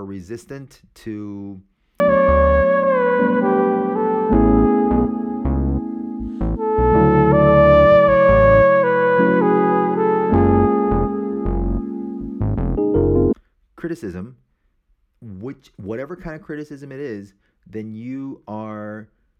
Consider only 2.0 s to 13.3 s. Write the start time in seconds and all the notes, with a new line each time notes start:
Already playing: F#3 A3 B3 D4 D5
2.07 D2 C#5
2.28 D2
2.84 B4
3.18 G3 A3 B3 D4
3.42 G4
3.96 A4
4.30 A1 A3 B3 C#4 G#4
4.34 E4
4.91 B1
5.45 C#2
6.20 A1
6.41 A1
6.58 A4
6.78 B1
6.92 D2 C#3 F3 A3
6.96 F#3 E4
7.33 D5
7.91 A1
8.07 A1 C#5
8.29 A1
8.84 B4
9.18 F#3 A3 C#4 E4
9.27 F#4
9.42 G#4
9.96 A4
10.29 F#1 G#3 A#3 C#4
10.34 F4 G#4
10.91 F1
11.45 F#1
12.21 G#1
12.41 G#1
12.57 F1
12.77 D#4 G#4
12.94 F#1 F4 A#4
13.15 C4 F4
13.30 A3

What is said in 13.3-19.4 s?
criticism, which whatever kind of criticism it is, then you are